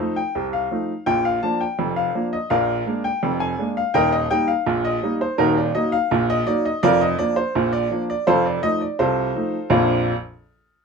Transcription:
0.00 0.19 F3 soft
0.00 0.19 A3 soft
0.00 0.19 D#4 medium
0.00 0.13 A4 medium
0.00 0.13 C5 medium
0.00 0.14 F5 medium
0.16 0.45 G5 medium
0.35 0.66 C2 medium
0.35 0.66 C3 medium
0.53 1.04 F5 medium
0.71 0.91 F3 soft
0.71 0.91 A3 soft
0.71 0.91 D#4 soft
1.06 1.37 A#1 medium
1.06 1.37 A#2 medium
1.06 1.25 G5 loud
1.25 1.43 F5 medium
1.43 1.63 F3 medium
1.43 1.63 A#3 soft
1.43 1.64 D4 medium
1.43 1.61 A5 medium
1.60 1.89 G5 medium
1.79 2.09 F1 medium
1.79 2.09 F2 medium
1.96 2.25 F5 medium
2.15 2.35 F3 soft
2.15 2.35 A#3 soft
2.15 2.35 D4 soft
2.33 2.51 D#5 medium
2.50 2.81 A#1 medium
2.50 2.81 A#2 medium
2.50 3.01 A#4 medium
2.50 3.01 D5 medium
2.50 2.93 F5 medium
2.86 3.06 G#3 soft
2.86 3.06 A#3 soft
2.86 3.07 D4 medium
3.04 3.39 G5 medium
3.23 3.53 F1 medium
3.23 3.53 F2 medium
3.40 3.69 G#5 medium
3.59 3.78 G#3 soft
3.59 3.79 A#3 soft
3.59 3.79 D4 soft
3.77 3.95 F5 medium
3.94 4.25 D#1 medium
3.94 4.25 D#2 medium
3.94 4.12 A#4 medium
3.94 4.11 D#5 medium
3.94 4.12 G5 loud
4.12 4.31 D#5 medium
4.31 4.51 G3 medium
4.31 4.51 A#3 medium
4.31 4.51 D#4 medium
4.31 4.49 G5 loud
4.48 4.77 F5 medium
4.66 4.97 A#1 medium
4.66 4.97 A#2 medium
4.85 5.13 D#5 medium
5.03 5.23 G3 soft
5.03 5.23 A#3 soft
5.03 5.23 D#4 medium
5.21 5.39 C5 medium
5.38 5.69 D#1 medium
5.38 5.69 D#2 medium
5.38 5.56 D#4 medium
5.38 5.56 F#4 medium
5.38 5.56 A#4 loud
5.57 5.75 D5 medium
5.75 5.95 F#3 soft
5.75 5.95 A#3 medium
5.75 5.95 D#4 medium
5.75 5.93 D#5 medium
5.92 6.27 F5 medium
6.11 6.42 A#1 medium
6.11 6.42 A#2 medium
6.30 6.47 D#5 loud
6.47 6.67 F#3 soft
6.47 6.67 A#3 soft
6.47 6.68 D#4 medium
6.47 6.65 D5 loud
6.65 6.83 D#5 medium
6.83 7.14 F1 medium
6.83 7.14 F2 loud
6.83 7.00 F4 medium
6.83 7.00 A#4 medium
6.83 7.01 D5 loud
7.01 7.19 D#5 medium
7.19 7.39 F3 medium
7.19 7.39 A#3 medium
7.19 7.40 D4 medium
7.19 7.37 D5 loud
7.36 7.71 C5 medium
7.55 7.86 A#1 medium
7.55 7.86 A#2 medium
7.73 8.02 D5 medium
7.91 8.11 F3 soft
7.91 8.11 A#3 soft
7.91 8.12 D4 medium
8.10 8.27 D5 medium
8.27 8.58 F1 medium
8.27 8.58 F2 medium
8.27 8.44 F4 medium
8.27 8.44 A4 medium
8.27 8.45 C5 loud
8.46 8.64 D5 medium
8.63 8.83 F3 soft
8.63 8.84 A3 soft
8.63 8.84 D#4 soft
8.63 8.81 D#5 loud
8.81 8.99 D5 medium
8.99 9.30 C2 medium
8.99 9.31 C3 medium
8.99 9.69 F4 medium
8.99 9.69 A4 medium
8.99 9.68 C5 medium
9.35 9.56 F3 soft
9.35 9.56 A3 soft
9.35 9.56 D#4 soft
9.70 10.11 A#1 loud
9.70 10.11 F2 medium
9.70 10.11 F3 medium
9.70 10.12 A#3 medium
9.70 10.12 D4 medium
9.70 10.12 F4 medium
9.70 10.12 D5 medium

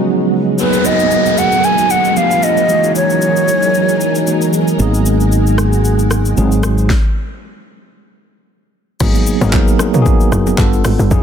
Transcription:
0.00 0.56 C#3 medium
0.00 0.61 F3 medium
0.00 0.57 F#3 medium
0.00 0.56 G#3 medium
0.00 0.61 G#3 medium
0.00 0.56 B3 medium
0.00 0.59 B3 medium
0.00 0.61 C#4 medium
0.00 0.26 D#4 loud
0.00 0.57 D#4 medium
0.00 0.60 F4 medium
0.00 0.56 F#4 medium
0.00 0.61 F#4 loud
0.00 0.61 G#4 loud
0.57 2.13 F#3 medium
0.57 2.15 G#3 medium
0.57 2.13 A#3 medium
0.57 2.14 B3 medium
0.57 2.15 D#4 medium
0.57 2.14 D#4 medium
0.57 2.15 F#4 medium
0.57 2.15 G#4 medium
0.57 2.15 A#4 medium
0.57 0.87 B4 medium
0.57 downlifter medium
0.57 shaker medium
0.73 shaker soft
0.85 1.40 D#5 loud
0.85 shaker medium
1.00 shaker soft
1.11 shaker medium
1.26 shaker medium
1.38 1.66 F#5 medium
1.38 shaker medium
1.52 shaker soft
1.64 1.92 G#5 loud
1.64 shaker medium
1.78 shaker medium
1.90 2.19 F#5 loud
1.90 shaker medium
2.05 shaker medium
2.16 2.69 F3 medium
2.16 2.69 G3 medium
2.16 2.69 A3 medium
2.16 2.69 B3 medium
2.16 2.69 D4 medium
2.16 2.70 D4 medium
2.16 2.69 F4 medium
2.16 2.70 G4 medium
2.16 2.69 A4 medium
2.16 2.69 B4 medium
2.16 2.45 F5 loud
2.16 shaker medium
2.31 shaker medium
2.43 2.95 D#5 medium
2.43 shaker medium
2.57 shaker soft
2.68 4.23 E3 medium
2.68 4.78 E3 medium
2.68 4.78 F#3 medium
2.68 4.24 G#3 medium
2.68 4.24 A#3 medium
2.68 4.78 C#4 medium
2.68 6.34 D#4 medium
2.68 4.25 D#4 medium
2.68 4.78 G#4 medium
2.68 6.34 A#4 medium
2.68 shaker medium
2.72 4.25 F#4 medium
2.84 shaker soft
2.95 4.50 C#5 loud
2.95 shaker loud
3.10 shaker soft
3.22 shaker medium
3.36 shaker medium
3.48 shaker medium
3.62 shaker soft
3.74 shaker medium
3.89 shaker medium
4.01 shaker medium
4.15 shaker medium
4.26 4.79 E3 medium
4.26 4.80 G#3 soft
4.26 4.78 A#3 medium
4.26 4.80 D#4 medium
4.26 4.35 F#4 soft
4.26 shaker medium
4.35 4.81 G#4 medium
4.42 shaker medium
4.53 shaker medium
4.68 shaker soft
4.78 6.34 G#1 medium
4.78 6.34 F#3 medium
4.78 6.88 G#3 medium
4.78 6.34 A#3 medium
4.78 6.35 B3 medium
4.78 6.35 D#4 medium
4.78 6.88 F#4 medium
4.78 6.36 G#4 medium
4.78 shaker medium
4.94 shaker soft
5.06 shaker medium
5.20 shaker medium
5.32 shaker medium
5.47 shaker medium
5.58 cross-stick medium
5.58 shaker medium
5.73 shaker soft
5.85 shaker medium
5.99 shaker medium
6.11 cross-stick medium
6.11 shaker medium
6.25 shaker soft
6.37 6.89 G#1 medium
6.37 6.90 F#3 medium
6.37 6.90 G#3 medium
6.37 6.89 C4 medium
6.37 6.90 C4 medium
6.37 6.91 D#4 medium
6.37 6.91 G#4 medium
6.37 shaker medium
6.52 shaker soft
6.63 cross-stick loud
6.63 shaker medium
6.78 shaker soft
6.90 kick loud
6.90 snare medium
9.00 9.36 G#1 loud
9.00 9.33 F#3 medium
9.00 9.33 A#3 medium
9.00 9.33 B3 medium
9.00 9.33 D#4 medium
9.00 9.34 G#4 loud
9.00 kick loud
9.00 crash loud
9.00 low conga medium
9.00 shaker medium
9.15 low bongo medium
9.15 shaker medium
9.27 shaker loud
9.41 9.75 G#1 medium
9.41 9.82 F#3 medium
9.41 9.82 A#3 medium
9.41 9.83 B3 medium
9.41 9.83 D#4 medium
9.41 9.48 G#4 medium
9.41 low bongo medium
9.41 shaker medium
9.49 9.86 A#4 loud
9.49 clap medium
9.49 high bongo medium
9.49 low conga medium
9.53 kick loud
9.53 shaker medium
9.68 shaker medium
9.79 cross-stick medium
9.79 low bongo medium
9.79 shaker medium
9.93 10.58 F#3 medium
9.93 10.58 A#3 medium
9.93 10.57 B3 medium
9.93 10.59 D#4 medium
9.93 10.00 F#4 medium
9.93 mid tom medium
9.93 shaker medium
10.02 10.62 G#4 loud
10.02 low conga medium
10.06 kick loud
10.06 shaker medium
10.20 shaker medium
10.32 10.55 F#1 loud
10.32 cross-stick medium
10.32 shaker medium
10.47 low bongo medium
10.47 shaker medium
10.58 10.81 G1 loud
10.58 11.01 G3 medium
10.58 11.02 B3 medium
10.58 11.02 D4 medium
10.58 11.02 F4 medium
10.58 11.02 A4 loud
10.58 kick medium
10.58 clap loud
10.58 high bongo medium
10.58 shaker medium
10.73 shaker medium
10.85 10.97 G#1 medium
10.85 cross-stick loud
10.85 open hi-hat medium
10.85 high bongo medium
10.85 shaker loud
10.99 11.10 G1 loud
10.99 high bongo soft
10.99 shaker medium
11.11 11.23 F#1 loud
11.11 11.23 F#3 medium
11.11 11.23 A#3 medium
11.11 11.23 D#4 medium
11.11 11.23 E4 medium
11.11 11.23 G#4 loud
11.11 kick loud
11.11 low conga medium
11.11 shaker medium

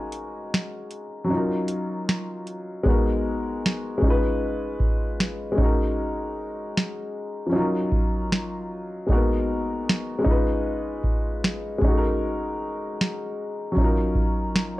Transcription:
0.00 1.23 G#3 medium
0.00 1.25 C#4 medium
0.00 1.26 D#4 medium
0.00 1.28 F#4 medium
0.00 1.29 A#4 medium
0.00 1.31 G#5 medium
0.12 closed hi-hat medium
0.54 snare loud
0.91 closed hi-hat medium
1.24 2.80 F#3 medium
1.24 2.81 C#4 medium
1.30 2.83 D#4 medium
1.30 2.84 F4 medium
1.37 2.86 A#4 medium
1.68 closed hi-hat medium
2.09 snare medium
2.47 closed hi-hat medium
2.83 3.96 G#3 medium
2.83 4.02 B3 medium
2.83 4.02 D#4 medium
2.83 kick medium
2.88 4.04 F#4 medium
2.88 4.04 A#4 medium
3.66 snare loud
3.98 5.50 G#3 medium
3.98 5.54 C#4 medium
4.02 5.56 D#4 medium
4.02 kick loud
4.07 5.57 F4 medium
4.07 5.59 B4 medium
4.80 kick medium
5.20 snare loud
5.52 7.46 G#3 medium
5.52 7.48 C#4 medium
5.58 7.49 D#4 medium
5.58 7.51 F#4 medium
5.58 kick loud
5.64 7.52 A#4 medium
6.77 snare loud
7.46 7.58 F3 medium
7.46 9.04 C#4 medium
7.53 9.06 F#3 medium
7.53 9.05 D#4 medium
7.53 9.07 F4 medium
7.59 9.09 A#4 medium
7.92 kick medium
8.32 snare loud
9.07 10.17 G#3 medium
9.07 9.16 A#3 soft
9.07 10.23 D#4 medium
9.07 kick loud
9.11 10.29 B3 medium
9.11 10.27 F#4 medium
9.11 10.28 A#4 medium
9.89 snare loud
10.19 11.75 G#3 medium
10.19 11.76 C#4 medium
10.24 11.78 D#4 medium
10.24 11.79 F4 medium
10.24 kick medium
10.31 11.81 B4 medium
11.04 kick medium
11.44 snare loud
11.78 13.71 G#3 medium
11.78 13.72 C#4 medium
11.78 kick loud
11.85 13.74 D#4 medium
11.85 13.76 F#4 medium
11.91 11.94 A4 medium
11.97 13.80 A#4 medium
13.01 snare medium
13.72 14.79 F#3 medium
13.72 14.79 C#4 medium
13.77 14.79 D#4 medium
13.77 kick medium
13.81 14.17 F4 medium
13.81 14.19 A#4 medium
14.15 kick medium
14.56 snare loud

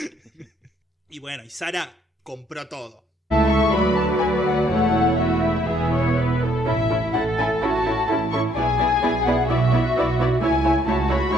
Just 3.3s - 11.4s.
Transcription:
3.30 3.68 C#2 soft
3.30 3.69 C#2 soft
3.30 3.48 A3 soft
3.30 3.72 E4 medium
3.30 3.72 A4 medium
3.30 3.72 E5 medium
3.30 3.49 A5 medium
3.48 3.72 G#3 soft
3.48 3.73 C#6 medium
3.72 4.70 D2 soft
3.72 4.70 D2 medium
3.72 4.70 F#3 medium
3.72 4.70 F#4 soft
3.72 4.70 B4 soft
3.72 4.70 D5 medium
3.72 3.96 B5 medium
3.97 4.05 A5 medium
4.19 4.27 G#5 medium
4.45 4.68 F#5 soft
4.69 5.68 E1 soft
4.69 5.67 E2 soft
4.69 5.18 A3 soft
4.69 5.18 E4 soft
4.69 5.19 A4 soft
4.69 5.20 C#5 soft
4.69 5.18 F#5 medium
5.19 5.68 A3 soft
5.19 5.67 E4 soft
5.19 5.42 F#4 medium
5.19 6.18 E5 soft
5.43 5.69 E4 soft
5.67 6.45 E1 soft
5.67 6.44 E2 soft
5.67 6.45 B3 soft
5.67 6.44 E4 soft
5.67 5.93 G#4 medium
5.92 6.17 C#5 medium
6.17 6.42 B4 soft
6.41 6.66 A4 medium
6.65 7.10 A1 soft
6.65 6.73 C#4 soft
6.65 6.74 E4 soft
6.65 7.12 E4 soft
6.65 6.75 E4 soft
6.65 6.75 A4 soft
6.65 7.11 E5 medium
6.90 6.98 C#4 soft
6.90 6.98 E4 soft
6.90 6.98 A4 soft
7.14 7.58 A1 soft
7.14 7.22 C#4 soft
7.14 7.22 E4 soft
7.14 7.63 A4 medium
7.14 7.23 A4 soft
7.14 7.22 F#5 medium
7.38 7.46 C#4 soft
7.38 7.46 E4 soft
7.38 7.47 E4 soft
7.38 7.47 A4 soft
7.38 7.46 G#5 medium
7.62 8.05 A1 medium
7.62 7.70 C#4 soft
7.62 7.70 E4 soft
7.62 8.10 F#4 medium
7.62 7.70 A4 soft
7.62 8.31 A5 medium
7.85 7.95 C#4 soft
7.85 7.93 E4 soft
7.85 7.95 E4 soft
7.85 7.93 A4 soft
8.08 8.51 A1 soft
8.08 8.19 C#4 soft
8.08 8.17 E4 soft
8.08 8.19 E4 soft
8.08 8.57 E4 soft
8.08 8.16 A4 soft
8.32 8.42 C#4 soft
8.32 8.40 E4 soft
8.32 8.42 E4 soft
8.32 8.40 A4 soft
8.32 8.40 C#6 medium
8.56 8.98 B1 soft
8.56 8.65 B3 medium
8.56 8.64 E4 soft
8.56 8.66 E4 soft
8.56 9.48 G#4 medium
8.56 8.64 D5 soft
8.56 9.25 G#5 medium
8.79 8.88 B3 soft
8.79 8.87 E4 soft
8.79 8.88 E4 soft
8.79 8.87 D5 soft
9.03 9.44 B1 medium
9.03 9.11 B3 soft
9.03 9.11 E4 soft
9.03 9.11 D5 soft
9.26 9.35 B3 soft
9.26 9.34 E4 soft
9.26 9.35 E4 soft
9.26 9.34 D5 soft
9.26 9.49 F#5 medium
9.49 9.91 B1 medium
9.49 9.57 B3 soft
9.49 9.57 E4 soft
9.49 9.58 E4 soft
9.49 10.42 F#4 medium
9.49 9.58 D5 soft
9.49 10.18 E5 medium
9.72 9.80 B3 soft
9.72 9.80 E4 soft
9.72 9.81 E4 soft
9.72 9.81 D5 soft
9.96 10.37 B1 soft
9.96 10.04 B3 soft
9.96 10.04 E4 soft
9.96 10.06 E4 soft
9.96 10.06 D5 soft
10.19 10.27 B3 soft
10.19 10.27 E4 soft
10.19 10.28 E4 soft
10.19 10.29 D5 soft
10.41 10.83 C#2 soft
10.41 10.49 A3 soft
10.41 10.49 E4 soft
10.41 10.87 E4 medium
10.41 10.51 E4 soft
10.41 10.51 C#5 soft
10.41 10.84 G#5 medium
10.64 10.72 A3 soft
10.64 10.72 E4 soft
10.64 10.73 E4 soft
10.64 10.74 C#5 soft
10.86 11.28 C#2 medium
10.86 10.94 A3 soft
10.86 10.94 E4 soft
10.86 10.96 E4 soft
10.86 11.32 F#4 medium
10.86 10.95 C#5 soft
10.86 11.11 A5 medium
11.09 11.17 A3 soft
11.09 11.17 E4 soft
11.09 11.18 E4 soft
11.09 11.18 C#5 soft
11.09 11.34 B5 medium
11.31 11.37 C#2 medium
11.31 11.37 A3 medium
11.31 11.37 E4 medium
11.31 11.37 E4 soft
11.31 11.37 C#5 soft
11.31 11.37 C#6 medium

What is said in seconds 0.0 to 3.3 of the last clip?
Y bueno, y Sara compró todo.